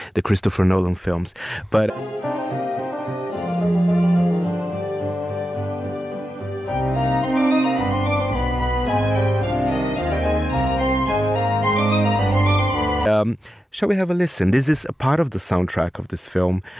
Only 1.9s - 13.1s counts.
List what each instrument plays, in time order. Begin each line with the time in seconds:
Already playing: harpsichord G#3 C4 F4
1.96 cello section C3, harpsichord C3, violin section G#4 F5, viola section G#4
2.21 cello section C3, harpsichord C3 C4 D#4, bassoon D4, viola section D#4, violin section C5 G5
2.38 bassoon C4
2.51 cello section C3, harpsichord C3, bassoon A#3, viola section G4, violin section D#5
2.78 cello section C3, harpsichord C3, bassoon C4, viola section D#4, violin section C5 G5
2.92 bassoon D4
3.05 cello section C3, harpsichord C3, viola section G4, violin section D#5
3.29 harpsichord G#3 D4, bassoon C4, violin section D5 F5
3.33 cello section F2, harpsichord F2, viola section F4
3.47 bassoon A#3
3.60 cello section F2, harpsichord F2, bassoon G#3, viola section G#4, violin section D5 F5
3.75 bassoon G3
3.87 cello section F2, harpsichord F2, bassoon G#3, viola section F4, violin section D5 F5
4.03 bassoon G3
4.16 harpsichord F2, cello section F2, bassoon F3, viola section G#4, violin section D5 F5
4.31 bassoon D#3
4.41 cello section G2, harpsichord G2 C4 D4, bassoon D3, viola section D4, violin section C5
4.72 cello section G2, harpsichord G2, viola section G4, violin section D5
5.00 cello section G2, harpsichord G2, viola section D4, violin section C5
5.27 cello section G2, harpsichord G2, viola section G4, violin section D5
5.53 cello section G2, harpsichord G2 B3 D4, viola section D4, violin section G5
5.57 violin section B4
5.84 cello section G2, harpsichord G2, viola section G4, violin section D5
6.12 harpsichord G2, cello section G2, viola section D4, violin section B4 G5
6.40 harpsichord G2, cello section G2, viola section G4, violin section D5
6.64 double bass section C2, harpsichord C3 C4 D#4, cello section C3, bassoon G3, violin section G5
6.69 viola section D#4, violin section G5
6.95 bassoon A#3, violin section A#5
7.22 double bass section C3, harpsichord C4, cello section C4, bassoon C4, violin section C6
7.36 bassoon D4, violin section D6
7.50 bassoon D#4, violin section D#6
7.64 bassoon A#3, violin section A#5
7.75 double bass section G1, harpsichord G2 D4 G4, cello section G2, bassoon B3, viola section D4, violin section B5
7.91 bassoon C4, violin section C6
8.05 bassoon D4, violin section D6
8.19 bassoon C4, violin section C6
8.33 double bass section B1, harpsichord B2, cello section B2, viola section B3, bassoon B3, violin section B5
8.60 bassoon B3, violin section B5
8.84 double bass section G#1, harpsichord G#3 C4 C5, violin section G#5
8.88 cello section G#2, harpsichord G#2, bassoon G#3, viola section C4, violin section G#5
9.15 bassoon G3, violin section G5
9.41 double bass section C2, cello section C3, harpsichord C3, bassoon F3, viola section D4, violin section F5
9.70 bassoon D#3, violin section D#5
9.97 double bass section D#2, cello section D#3, harpsichord D#3, bassoon F3, viola section C4, violin section F5
10.11 bassoon G3, violin section G5
10.25 bassoon G#3, violin section G#5
10.51 double bass section C2, cello section C3, harpsichord C3, bassoon A#3, violin section A#5
10.79 bassoon C4, violin section C6
11.06 double bass section G#1, cello section G#2, harpsichord G#2 D#4 C5, bassoon G#3, viola section C4, violin section G#5
11.35 bassoon A#3, violin section A#5
11.63 double bass section G#2, harpsichord G#3, cello section G#3, bassoon C4, violin section C6
11.76 bassoon D4, violin section D6
11.90 bassoon D#4, violin section D#6
12.04 bassoon A#3, violin section A#5
12.15 double bass section G1, cello section G2, harpsichord G2 G4 D5, bassoon B3, viola section D4, violin section B5
12.32 bassoon C4, violin section C6
12.45 bassoon D4, violin section D6
12.59 bassoon C4, violin section C6
12.72 double bass section D2, harpsichord D2, cello section D2, bassoon B3, viola section D4, violin section B5
13.00 bassoon B3, violin section B5